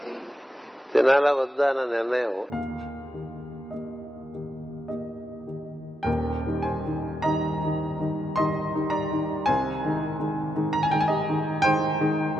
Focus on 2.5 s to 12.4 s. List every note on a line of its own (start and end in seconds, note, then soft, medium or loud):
2.52 6.00 D#2 soft
2.52 3.72 F5 medium
3.14 3.70 D#3 soft
3.14 3.71 G4 soft
3.71 4.30 A#3 soft
3.71 4.30 G4 soft
3.71 4.87 D#5 soft
4.35 4.88 D#3 soft
4.35 4.88 G4 soft
4.88 5.44 A#3 soft
4.88 5.44 G4 soft
4.88 6.05 D#5 soft
5.47 6.02 D#3 soft
5.47 6.02 G4 soft
6.03 6.44 D#1 medium
6.03 6.45 D#2 medium
6.03 6.61 A#4 medium
6.03 6.65 G5 medium
6.46 6.82 D#3 soft
6.46 6.83 G3 soft
6.46 6.83 D#4 soft
6.62 7.20 C5 medium
6.62 7.24 G#5 medium
6.86 7.21 D#3 soft
6.86 7.21 G3 soft
6.86 7.22 D#4 soft
7.22 7.59 D#3 medium
7.22 7.60 G3 soft
7.22 7.60 D#4 soft
7.22 8.34 D#5 medium
7.22 8.37 A#5 medium
7.64 7.98 D#3 soft
7.64 7.98 G3 soft
7.64 7.98 D#4 soft
8.00 8.34 D#3 soft
8.00 8.35 G3 soft
8.00 8.35 D#4 soft
8.36 8.72 D#3 soft
8.36 8.72 G3 medium
8.36 8.72 D#4 medium
8.36 8.90 D#5 medium
8.36 8.93 C6 medium
8.75 9.09 D#3 medium
8.75 9.08 G3 medium
8.75 9.09 D#4 medium
8.90 9.43 D5 medium
8.90 9.47 A#5 medium
9.12 9.45 D#3 medium
9.12 9.45 G3 medium
9.12 9.45 D#4 medium
9.46 9.83 C2 medium
9.46 10.68 C5 medium
9.46 10.71 G#5 loud
9.85 10.17 D#3 medium
9.85 10.16 G#3 soft
9.85 10.17 D#4 medium
10.19 10.52 D#3 soft
10.19 10.52 G#3 soft
10.19 10.52 D#4 soft
10.56 10.88 D#3 medium
10.56 10.88 G#3 medium
10.56 10.88 D#4 medium
10.73 10.82 A#5 medium
10.83 10.92 G#5 medium
10.91 11.25 D#3 medium
10.91 11.25 G#3 medium
10.91 11.25 D#4 medium
10.91 11.01 G5 medium
11.01 11.10 G#5 loud
11.08 11.61 G4 medium
11.08 11.63 D#5 medium
11.29 11.62 D#3 medium
11.29 11.62 G#3 soft
11.29 11.62 D#4 medium
11.62 11.98 D#3 medium
11.62 11.98 G#3 medium
11.62 11.98 D#4 medium
11.62 12.39 C5 medium
11.62 12.39 G5 loud
12.01 12.34 D#3 medium
12.01 12.34 G#3 medium
12.01 12.34 D#4 medium